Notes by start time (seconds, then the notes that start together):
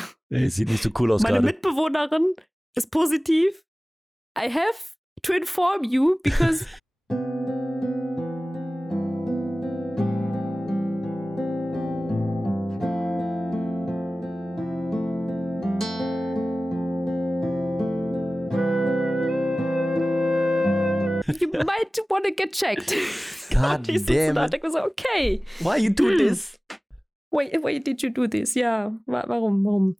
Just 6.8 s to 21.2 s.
7.10 C3 B3
7.47 C4
7.82 B3
8.17 E3
8.54 C4
8.90 G2 E4
9.27 B3
9.62 C4
9.97 A2 E3 G3 C4 G4
10.33 C4
10.68 G3
11.03 E3
11.37 C4
11.73 E2 G4
12.09 A2
12.45 G2
12.80 F2 F3 A3 C4 E4
13.19 C4
13.52 A3
13.88 F3
14.22 C4
14.57 C3 E4
14.92 A3
15.28 C4
15.62 F2 G3
15.81 A3
15.99 C4
16.36 A3
16.71 F3
17.07 C4
17.42 C3 E4
17.79 A3
18.13 C4
18.50 C3 E3 G3 C4 E4
18.56 B4
18.86 C4
19.23 E4
19.28 C5
19.58 E3 C4
19.96 E4
20.00 C5
20.64 G2
21.00 G3
21.06 B4